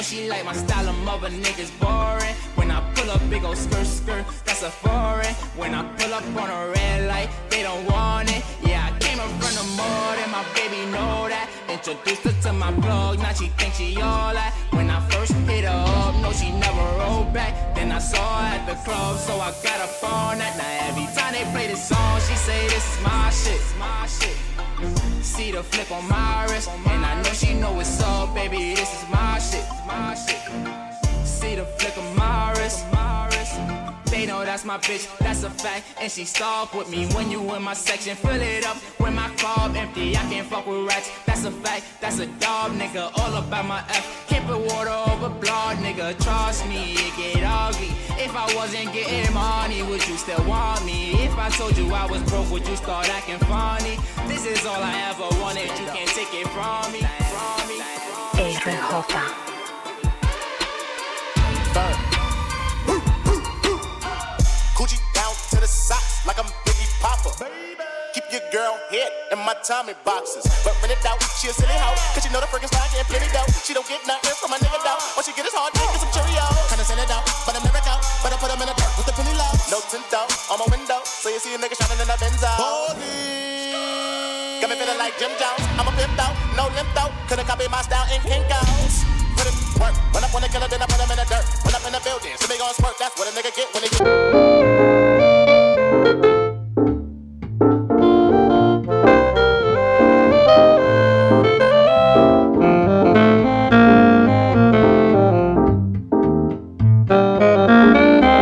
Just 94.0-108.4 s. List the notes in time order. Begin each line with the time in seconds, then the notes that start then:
94.02 F1 F3 A#4
94.31 A#3 C4 D4 F4 G#4 D5
94.60 A#1 G#3 C5
94.78 C4 D4 F4 G#4
95.16 F1 A#3 D5
95.47 A#3 D5
95.74 F1 A3 C5
95.91 C4 D#4 G4 A4
96.03 F3 A#4
96.20 F3 A4
96.31 A1
96.77 C4 D4 F#4 A4
96.87 D2
97.42 A1
97.61 C4 D4 F#4 A4
97.88 A#3 D4 F4 A4, muted upright bass stroke
97.98 G1 D3 F4
98.27 F1 D3 A#3 D4 F4 A4
98.32 G4
98.47 D3 F4
98.55 A#1
98.84 A#1 F3
98.90 A4
99.03 G3 A#3 D4 E4 G4
99.07 C5
99.12 C2
99.33 G3 A#4
99.51 E2
99.60 A#1 F3 A4
99.70 G1 G3
99.75 C5
99.99 A#3 D4 E4 G4
100.16 muted upright bass stroke
100.27 F1 A3
100.32 D5
100.46 C4 D#5
100.56 A3 C4 D#4 G4
100.74 A3 C5
100.83 A1
101.30 A3 C4 D#4 G4
101.40 F1 F3 A4
101.58 A3 C5
101.69 A3 D5
101.86 C4 E5, muted upright bass stroke
101.96 C2
102.15 A#3 C#4 E4 G4
102.26 E2
102.54 F2 C3 A3 C4 D#4 G4
102.60 F3
102.64 D#2
102.73 C2
102.82 G2 D#3
102.87 G3
103.01 D3 F3 A3 C4 D#4 A4
103.10 A2 F3
103.15 A3
103.39 A1 A3
103.44 C4
103.67 A#1 F3 A#3
103.86 G#3 C4 D4 F4
103.96 G1
104.24 G#1 G#3 C4
104.52 A#1 F3 A#3
104.70 F3 A3
104.81 F1 A3 C4 D#4 G4
105.09 A1 D#3
105.14 G3
105.27 C3
105.31 F3
105.38 C2
105.56 A3 C4 D#4 G4
105.67 G2
105.94 F2
106.12 A3 C4 D#4 G4
106.23 D#2
106.51 F2
106.79 A2
107.07 A#2 D3 G3
107.35 G#2 F3
107.40 G#3
107.54 D#3 G3
107.64 F2 F3 A#3
107.82 G#3 C4 D4 F4
107.93 D#2 A#3 D4
108.20 D2 G#3 C4
108.38 G#3 C4 D4 F4